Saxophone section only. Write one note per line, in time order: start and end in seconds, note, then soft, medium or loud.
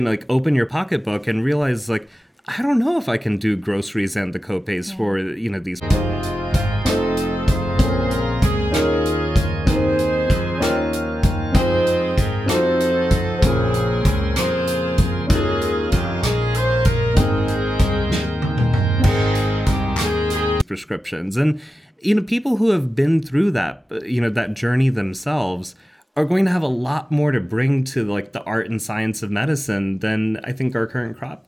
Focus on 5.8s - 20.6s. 5.93 6.82 G#3 medium
5.93 6.82 C4 medium
5.93 6.53 F4 medium
6.54 6.83 F4 medium
6.87 7.76 C4 medium
6.87 7.76 D#4 medium
6.87 7.49 A4 medium
7.49 8.38 F4 medium
7.49 8.38 G#4 medium
7.49 8.11 C5 medium
8.12 8.42 A#4 medium
8.44 8.73 G#4 medium
8.74 9.64 C#4 medium
8.74 9.64 F4 medium
8.74 9.36 G#4 medium
9.70 10.90 D#4 medium
9.70 10.89 G#4 medium
9.70 10.90 C5 medium
11.56 12.45 D#4 medium
11.56 12.45 G#4 medium
11.56 12.15 C5 loud
12.20 12.50 A#4 medium
12.51 13.40 D#4 medium
12.51 13.40 A4 medium
12.51 13.12 C5 medium
13.13 13.41 C5 medium
13.45 14.34 C4 medium
13.45 14.34 C#4 medium
13.45 14.06 G#4 medium
14.07 14.35 G#4 medium
14.39 15.27 F4 medium
14.39 15.27 G#4 medium
14.39 15.04 C5 medium
15.33 16.22 C#4 medium
15.33 16.22 F4 medium
15.33 15.90 G#4 medium
15.96 16.23 G4 medium
16.24 16.55 G#4 medium
16.56 16.87 C5 medium
16.85 17.15 A#4 medium
17.18 18.38 C4 medium
17.18 18.39 D#4 medium
17.18 18.42 G#4 medium
19.07 19.95 C4 medium
19.07 19.95 D#4 medium
19.07 19.64 G#4 medium
19.71 20.00 G4 medium
20.03 20.32 G#4 medium
20.33 20.60 G#4 medium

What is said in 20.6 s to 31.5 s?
prescriptions and you know people who have been through that you know that journey themselves are going to have a lot more to bring to like the art and science of medicine than I think our current crop